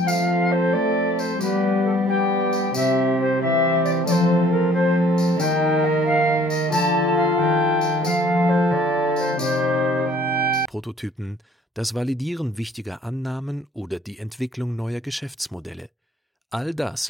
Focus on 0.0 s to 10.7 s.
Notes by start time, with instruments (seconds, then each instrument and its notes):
0.04 harp F3 A3 C4 F4, viola A4, recorder F5
0.08 cello F3, trombone C4, tambourine
0.51 recorder C5
0.72 harp A3, cello A3, recorder D5
1.19 recorder C5, tambourine
1.38 harp G3 B3 D4, cello G3, trombone B3, viola G4, recorder B4, tambourine
1.85 recorder A4
2.06 harp B3 D4, trombone B3, viola G4, recorder G5
2.53 tambourine
2.73 cello C3, harp C3 C4 E4, trombone C4, viola G4, recorder E5, tambourine
3.19 recorder C5
3.40 cello E3, harp E3 C4 E4, trombone C4, viola G4, recorder E5
3.84 recorder D5, tambourine
4.04 harp F3 A3 C4 F4, trombone C4, viola A4, recorder D5, tambourine
4.08 cello F3, recorder C5
4.50 recorder A#4
4.73 trombone C4, viola A4, recorder C5
5.18 tambourine
5.36 harp D#3 A#3 D#4 G4, viola A#4, recorder G5, tambourine
5.40 cello D#3, trombone D#4
5.84 recorder D#5
6.05 recorder F5
6.48 recorder D#5, tambourine
6.68 harp F3 D4 F4, viola A4, recorder A5
6.72 cello D3, trombone F4, tambourine
7.16 recorder F5
7.38 harp D#3, cello D#3, recorder G5
7.81 tambourine
8.01 cello F3, harp F3 C4 F4 A4, viola A4, tambourine
8.05 trombone F4, recorder F5
8.48 recorder C5
8.71 cello D3, harp D3, recorder D5
9.16 recorder C5, tambourine
9.37 cello C3, harp C3 C4 D#4 G4, trombone D#4, viola G4, recorder C5, tambourine
10.08 viola G5
10.53 tambourine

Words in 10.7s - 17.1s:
Prototypen, das Validieren wichtiger Annahmen oder die Entwicklung neuer Geschäftsmodelle, all das